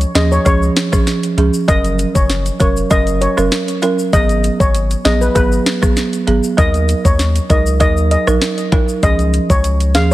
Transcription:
0.01 closed hi-hat, shaker
0.15 D#2 F3 C#4 G#4 D#5, snare, closed hi-hat, shaker
0.32 C#5, shaker
0.45 C#2 F3 C#4 G#4 C#5, kick, closed hi-hat, shaker
0.62 shaker
0.77 snare, closed hi-hat, shaker
0.92 F3 C#4 G#4, kick, cross-stick, shaker
1.07 snare, closed hi-hat, shaker
1.23 closed hi-hat, shaker
1.38 C#2 F3 C#4 G#4, closed hi-hat
1.54 shaker
1.68 F#1 F#3 C#4 A#4 D#5, kick, closed hi-hat, shaker
1.84 closed hi-hat, shaker
1.99 closed hi-hat, shaker
2.15 F#1 C#5, kick, shaker
2.30 snare, closed hi-hat, shaker
2.46 closed hi-hat, shaker
2.60 F1 F#3 C#4 A#4 C#5, kick, closed hi-hat, shaker
2.77 shaker
2.90 F#1 F#3 C#4 A#4 D#5, kick, closed hi-hat, shaker
3.07 closed hi-hat, shaker
3.21 C#5, closed hi-hat, shaker
3.37 F1 F#3 C#4 A#4, cross-stick, shaker
3.52 snare, closed hi-hat, shaker
3.68 closed hi-hat, shaker
3.82 F#3 C#4 A#4, closed hi-hat, high timbale, shaker
3.99 shaker
4.13 G#1 F#3 B3 G#4 D#5, kick, closed hi-hat, shaker
4.29 closed hi-hat, shaker
4.44 closed hi-hat, shaker
4.60 G#1 C#5, kick, shaker
4.75 closed hi-hat, shaker
4.91 closed hi-hat, shaker
5.05 A#1 F#3 B3 G#4 D#5, snare, closed hi-hat, shaker
5.21 B4, shaker
5.35 G#1 F#3 B3 G#4 B4, kick, closed hi-hat, shaker
5.52 shaker
5.66 snare, closed hi-hat, shaker
5.82 F#3 B3 G#4, kick, cross-stick, shaker
5.97 snare, closed hi-hat, shaker
6.13 closed hi-hat, shaker
6.27 G#1 F#3 B3 G#4, closed hi-hat
6.44 shaker
6.58 D#2 F#3 D#4 A#4 D#5, kick, closed hi-hat, shaker
6.74 closed hi-hat, shaker
6.89 closed hi-hat, shaker
7.05 D#2 C#5, kick, shaker
7.19 snare, closed hi-hat, shaker
7.36 closed hi-hat, shaker
7.49 C#2 F#3 D#4 A#4 D#5, kick, closed hi-hat, shaker
7.67 shaker
7.80 D#2 F#3 D#4 A#4 D#5, kick, closed hi-hat, shaker
7.97 shaker
8.11 D#5, closed hi-hat, shaker
8.27 A#1 F#3 D#4 A#4, cross-stick, shaker
8.42 snare, closed hi-hat, shaker
8.58 closed hi-hat, shaker
8.72 F#3 D#4 A#4, kick, closed hi-hat, high timbale
8.88 shaker
9.03 C#2 F3 C#4 G#4 D#5, kick, closed hi-hat, shaker
9.19 closed hi-hat, shaker
9.34 closed hi-hat, shaker
9.50 C#2 C#5, kick, shaker
9.64 closed hi-hat, shaker
9.80 closed hi-hat, shaker
9.95 D#2 F3 C#4 G#4 F5, snare, closed hi-hat, shaker

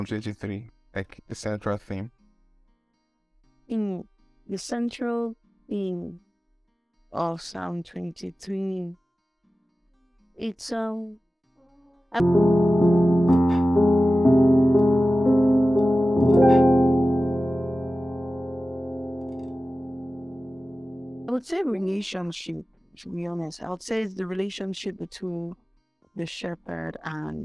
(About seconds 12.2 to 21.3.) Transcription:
Already playing: F2 C3 F3
12.34 G#3
12.81 F3
13.28 F2
13.76 G#3
14.25 C3
14.74 G#3
15.25 C4
15.75 G#3
16.16 F2
16.21 C3
16.27 G#3
16.32 F4
16.37 C5
16.42 G5

